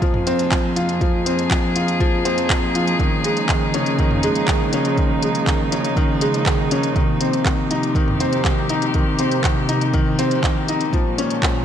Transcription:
Already playing: F2 F3 A#3 C4 D#4 F4 G#4
0.02 F3, kick, closed hi-hat
0.14 mid tom
0.27 C4, closed hi-hat
0.39 closed hi-hat
0.52 F3, kick, clap, closed hi-hat
0.76 F4, closed hi-hat
0.89 closed hi-hat
1.01 F3, kick, closed hi-hat
1.26 C4, closed hi-hat
1.39 closed hi-hat
1.51 F3, kick, clap, closed hi-hat
1.76 F4, closed hi-hat
1.88 closed hi-hat
2.00 F3, kick, closed hi-hat
2.25 C4, closed hi-hat
2.38 closed hi-hat
2.50 F3, kick, clap, closed hi-hat
2.75 F4, closed hi-hat
2.87 closed hi-hat
2.99 C#3 D#3, kick, closed hi-hat
3.24 G#3, closed hi-hat
3.37 closed hi-hat
3.49 D#3, kick, clap, closed hi-hat
3.74 C#4, closed hi-hat
3.86 closed hi-hat
3.99 D#3, kick, closed hi-hat
4.11 mid tom
4.23 G#3, closed hi-hat
4.35 closed hi-hat
4.48 D#3, kick, clap, closed hi-hat
4.73 C#4, closed hi-hat
4.85 closed hi-hat
4.97 D#3, kick, closed hi-hat
5.22 G#3, closed hi-hat
5.35 closed hi-hat
5.47 D#3, kick, clap, closed hi-hat
5.72 C#4, closed hi-hat
5.84 closed hi-hat
5.96 D#3, kick, closed hi-hat
6.21 G#3, closed hi-hat
6.34 closed hi-hat
6.46 D#3, kick, clap, closed hi-hat
6.71 C#4, closed hi-hat
6.83 closed hi-hat
6.96 C3 D#3, kick, closed hi-hat
7.21 C4 G4, closed hi-hat
7.33 closed hi-hat
7.45 D#3, kick, clap, closed hi-hat
7.71 D#4, closed hi-hat
7.83 closed hi-hat
7.95 D#3, kick, closed hi-hat
8.08 mid tom
8.20 C4, closed hi-hat
8.33 closed hi-hat
8.45 D#3, kick, clap, closed hi-hat
8.69 D#4, closed hi-hat
8.82 closed hi-hat
8.94 D#3, kick, closed hi-hat
9.19 C4, closed hi-hat
9.32 closed hi-hat
9.44 D#3, kick, clap, closed hi-hat
9.69 D#4, closed hi-hat
9.81 closed hi-hat
9.94 D#3, kick, closed hi-hat
10.19 C4, closed hi-hat
10.31 closed hi-hat
10.43 D#3, kick, clap, closed hi-hat
10.68 D#4, closed hi-hat
10.81 closed hi-hat
10.93 A#2 D#3 F3, kick, closed hi-hat
10.98 G#3
11.18 C#4, closed hi-hat
11.30 closed hi-hat
11.42 F3 C#4, kick, clap, closed hi-hat
11.58 F4

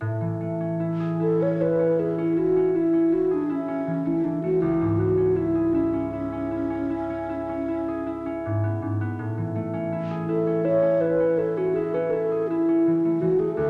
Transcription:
0.01 A2
0.21 E3
0.41 A3
0.60 C#4
0.80 E4
1.00 G#4
1.20 E4 A4
1.40 C#4 C#5
1.60 E4 B4
1.79 C#4
1.99 E4 G#4
2.18 C#4 E4
2.37 E4 F#4
2.56 C#4
2.75 E4
2.93 C#4
3.12 E4 F#4
3.31 D4 G#4
3.50 C#4 E4
3.68 C#4
3.87 E3
4.05 A3 E4
4.25 E3 D4
4.43 A3 F#4
4.61 C#2 E4
4.81 G#2
4.98 B3 F#4
5.17 C#4
5.36 E4
5.55 G#4
5.73 C#4 E4
5.94 C#4
6.13 E4
6.32 C#4
6.51 E4
6.70 C#4
6.90 E4
7.10 C#4
7.29 E4
7.49 C#4
7.68 E4
7.88 G#4
8.06 E4
8.26 C#4
8.46 G#2
8.63 B3
8.82 G#2
9.01 B3
9.19 A2
9.38 E3
9.55 A3
9.74 C#4
9.92 E4
10.11 G#4
10.29 E4 A4
10.47 C#4
10.65 E4 C#5
10.82 C#4
11.01 E4 B4
11.20 C#4
11.38 E4 A4
11.57 C#4 F#4
11.74 E4 G#4
11.94 C#4 B4
12.11 E4 A4
12.32 G#4
12.48 E4
12.68 C#4
12.87 E3
13.05 A3
13.21 E3 F#4
13.39 A3 G#4
13.56 D2 A4

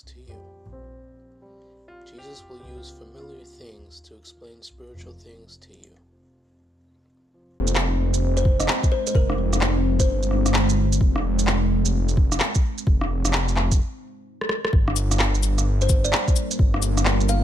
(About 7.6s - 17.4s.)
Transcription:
Already playing: F1 G#3 C4 D#4 F4 C5
7.67 shaker
7.75 clap
8.14 shaker
8.37 C5, shaker
8.45 kick
8.60 D#5, cross-stick, shaker
8.68 clap
8.83 kick, shaker
8.92 C5
9.07 C5, shaker
9.15 F1 A#4, kick
9.30 cross-stick
9.53 cross-stick, shaker
9.61 clap
9.99 C5, kick, shaker
10.07 G1
10.23 shaker
10.31 cross-stick
10.46 cross-stick, shaker
10.54 clap
10.69 shaker
10.92 shaker
11.01 F1, kick
11.16 cross-stick
11.39 shaker
11.47 clap
11.85 shaker
12.08 shaker
12.17 kick
12.32 cross-stick, shaker
12.40 clap
12.55 kick, shaker
12.78 shaker
12.87 F1, kick
13.01 cross-stick
13.25 cross-stick, shaker
13.33 clap
13.48 shaker
13.56 clap
13.72 kick, shaker
14.41 cross-stick
14.49 cross-stick
14.65 cross-stick
14.73 G1 G3 A#3 D4 F4 A#4, kick
14.88 cross-stick
14.96 cabasa
15.11 cross-stick, shaker
15.19 clap
15.35 shaker
15.43 cabasa
15.58 cross-stick, shaker
15.81 C5, shaker
15.89 kick, cabasa
16.04 D5, shaker
16.13 clap
16.28 kick, shaker
16.36 cabasa
16.51 shaker
16.59 G1, kick
16.74 cross-stick
16.82 cabasa
16.97 cross-stick, shaker
17.05 clap
17.20 shaker
17.29 F5, cabasa

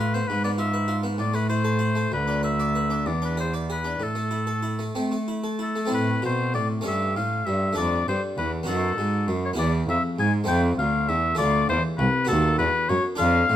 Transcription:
Already playing: A2
0.00 F4 B4
0.14 B3 C5
0.28 G#2 B4
0.44 B3 D5
0.58 F4 E5
0.74 B4
0.88 F4
1.03 B3
1.18 A2 D5
1.34 A3 B4
1.50 E4 C5
1.64 A4
1.79 E4
1.95 A3
2.12 D2 B4
2.27 D4
2.43 B4 E5
2.60 D5
2.75 B4
2.90 D4
3.06 E2 D5
3.22 D4 B4
3.37 G#4 C5
3.54 D5
3.70 G#4 B4
3.84 D4
4.00 A2 A4
4.15 A3
4.31 E4
4.47 A4
4.63 E4
4.79 A3
4.95 A3 C4
5.12 A3
5.28 E4
5.44 A4
5.59 E4 A4
5.76 A3
5.85 A3 C4 E4
5.90 A2
5.94 A2 B4
6.22 B2 C5
6.54 A2 D5
6.81 G2 A3 C#4 A4
6.86 G2 E5
7.16 A2 F5
7.46 G2 E5
7.73 A3 D4 A4
7.77 F2 D5
8.07 G2 C5
8.37 E2 B4
8.63 F#2 B3 D#4 F#4
8.68 F#2 A4
8.97 G#2
9.27 F#2
9.45 C#5
9.53 E2 B3 E4 G#4
9.58 E2 D5
9.88 F2 E5
10.17 G#2 G#5
10.44 A3 C4 A4 G5
10.48 F2
10.79 D2 F5
11.09 E2 E5
11.35 A3 F4 A4 D5
11.39 D2
11.69 E2 C5
11.99 C2 B4
12.25 B3 F#4 A4
12.29 D#2
12.59 E2 B4
12.89 F#2 C#5
13.16 D4 F4 A4 F5
13.20 F2
13.50 A2

